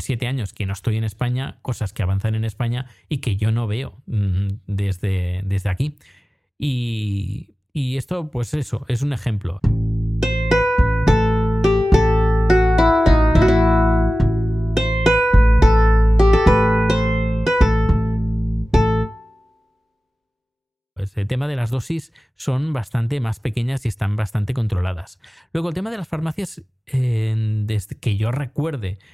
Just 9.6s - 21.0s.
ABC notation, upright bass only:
X:1
M:4/4
L:1/8
Q:1/4=106
K:none
V:1 name="Upright bass" clef=bass
A,,,4 A,,, A,,,3 | A,,,4 A,,, A,,,3 | A,,,4 A,,, A,,,3 | A,,,4 A,,, A,,,3 |
A,,, z6 z |]